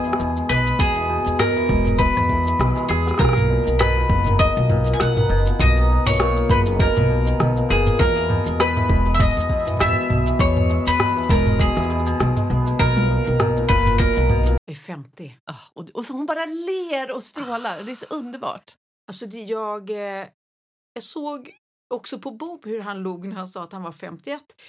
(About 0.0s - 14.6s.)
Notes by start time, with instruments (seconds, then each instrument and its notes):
Already playing: upright bass E2, hammered dulcimer B2 G#3, mandolin G#4
0.06 hammered dulcimer E3
0.13 cross-stick
0.19 upright bass E2, hammered dulcimer B2, shaker
0.36 hammered dulcimer G#3, shaker
0.49 upright bass B1, hammered dulcimer G#3, mandolin B4
0.67 shaker
0.79 upright bass E2, hammered dulcimer B2, mandolin G#4, kick, shaker
0.96 hammered dulcimer E3
1.09 hammered dulcimer B2
1.26 upright bass E2, hammered dulcimer G#3, shaker
1.39 hammered dulcimer B2, mandolin A#4, cross-stick, mid tom, shaker
1.56 hammered dulcimer E3, shaker
1.69 upright bass E1, hammered dulcimer B2, kick
1.86 hammered dulcimer G#3, mid tom, shaker
1.99 hammered dulcimer G#3, mandolin B4, kick, shaker
2.17 upright bass E2, cross-stick, mid tom, shaker
2.29 hammered dulcimer E3, kick
2.45 hammered dulcimer E3, shaker
2.59 upright bass B1, hammered dulcimer G#3, cross-stick, shaker
2.76 hammered dulcimer G#3, shaker
2.88 upright bass E2, hammered dulcimer G#4, mandolin G#4, cross-stick
3.06 hammered dulcimer B3, cross-stick, shaker
3.11 cross-stick
3.14 cross-stick
3.18 upright bass B1, hammered dulcimer A#2, mandolin A#4, kick, cross-stick
3.21 cross-stick, shaker
3.25 cross-stick
3.29 cross-stick
3.33 cross-stick
3.37 mid tom, shaker
3.49 hammered dulcimer B2
3.66 upright bass B1, hammered dulcimer D#3, shaker
3.79 hammered dulcimer B2, mandolin B4, cross-stick, mid tom, shaker
3.96 hammered dulcimer A#2
4.09 upright bass F#1, hammered dulcimer B2, kick
4.26 hammered dulcimer D#3, mid tom, shaker
4.39 hammered dulcimer B2, mandolin D#5, kick, shaker
4.56 upright bass B1, hammered dulcimer A#2, shaker
4.70 hammered dulcimer A#2, kick, mid tom
4.87 shaker
4.93 mandolin G#5
4.99 upright bass B1, hammered dulcimer B2, mandolin F#5, cross-stick, shaker
5.16 hammered dulcimer D#3, mid tom, shaker
5.29 upright bass F#1, hammered dulcimer B2
5.46 hammered dulcimer A#2, shaker
5.59 upright bass B1, hammered dulcimer B2, mandolin D#5, kick, mid tom, shaker
5.76 hammered dulcimer D#3, shaker
5.90 hammered dulcimer B2
6.06 upright bass B1, hammered dulcimer A#2, mandolin C#5, mid tom, shaker
6.10 shaker
6.13 shaker
6.16 hammered dulcimer A#2, cross-stick, shaker
6.20 shaker
6.37 shaker
6.49 upright bass F#1, hammered dulcimer B2, mandolin B4, kick, mid tom
6.66 hammered dulcimer D#3, shaker
6.79 hammered dulcimer B2, mandolin A#4, kick, shaker
6.96 upright bass B1, hammered dulcimer A#2, mid tom, shaker
7.09 hammered dulcimer B2
7.26 hammered dulcimer D#3, shaker
7.39 upright bass B1, hammered dulcimer B2, cross-stick, mid tom, shaker
7.56 hammered dulcimer A#2, shaker
7.69 upright bass F#1, hammered dulcimer A#2, mandolin G#4
7.87 mid tom, shaker
7.99 upright bass E2, hammered dulcimer B2, mandolin A#4, kick, shaker
8.16 hammered dulcimer E3, shaker
8.29 hammered dulcimer B2, mid tom
8.46 upright bass E2, hammered dulcimer G#3, shaker
8.59 hammered dulcimer B2, mandolin B4, cross-stick, shaker
8.76 hammered dulcimer E3, mid tom, shaker
8.89 upright bass E1, hammered dulcimer B2, kick
9.06 hammered dulcimer G#3
9.14 mandolin E5
9.19 hammered dulcimer G#3, mandolin D#5, kick, mid tom, shaker
9.30 shaker
9.37 upright bass E2, shaker
9.40 shaker
9.49 hammered dulcimer B2, kick
9.66 hammered dulcimer E3, mid tom, shaker
9.71 mid tom
9.74 mid tom
9.77 hammered dulcimer B2, cross-stick, mid tom
9.80 upright bass E2, mandolin E5, mid tom, shaker
9.85 mid tom
9.88 mid tom
9.93 hammered dulcimer G#3, mid tom
10.09 upright bass B1, hammered dulcimer B2, mid tom
10.26 hammered dulcimer E3, shaker
10.39 upright bass E2, hammered dulcimer B2, mandolin C#5, kick, shaker
10.57 hammered dulcimer G#3, mid tom
10.69 hammered dulcimer G#3, shaker
10.87 upright bass E2, mandolin B4, shaker
10.99 hammered dulcimer B2, cross-stick, mid tom, shaker
11.16 hammered dulcimer E3, shaker
11.23 shaker
11.29 upright bass E1, hammered dulcimer B2, mandolin A#4, kick, shaker
11.39 shaker
11.46 hammered dulcimer G#3, mid tom
11.59 hammered dulcimer B2, mandolin G#4, kick, shaker
11.76 upright bass E2, hammered dulcimer E3, cross-stick, shaker
11.80 cross-stick, shaker
11.85 cross-stick
11.90 hammered dulcimer B2, cross-stick, shaker
11.96 cross-stick, shaker
12.00 cross-stick
12.06 hammered dulcimer B2, shaker
12.19 upright bass B1, hammered dulcimer G#3, cross-stick, shaker
12.36 hammered dulcimer G#3, mid tom, shaker
12.50 upright bass B1, hammered dulcimer B3
12.66 hammered dulcimer B2, shaker
12.79 upright bass B1, hammered dulcimer B2, mandolin A#4, kick, shaker
12.96 hammered dulcimer A#2, mid tom, shaker
13.10 hammered dulcimer B2
13.26 upright bass B1, hammered dulcimer D#3, shaker
13.40 hammered dulcimer B2, cross-stick, mid tom, shaker
13.56 hammered dulcimer A#2, shaker
13.69 upright bass F#1, hammered dulcimer A#2, mandolin B4, kick
13.86 mid tom, shaker
13.98 hammered dulcimer B2, mandolin A#4, kick, shaker
14.16 upright bass B1, hammered dulcimer D#3, shaker
14.29 hammered dulcimer B2, kick, mid tom
14.46 hammered dulcimer A#2, shaker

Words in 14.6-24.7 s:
Jag är 50. Ah, och, och så hon bara ler och strålar. Det är så underbart. Alltså det, jag, eh, jag såg också på Bob hur han log när han sa att han var 51.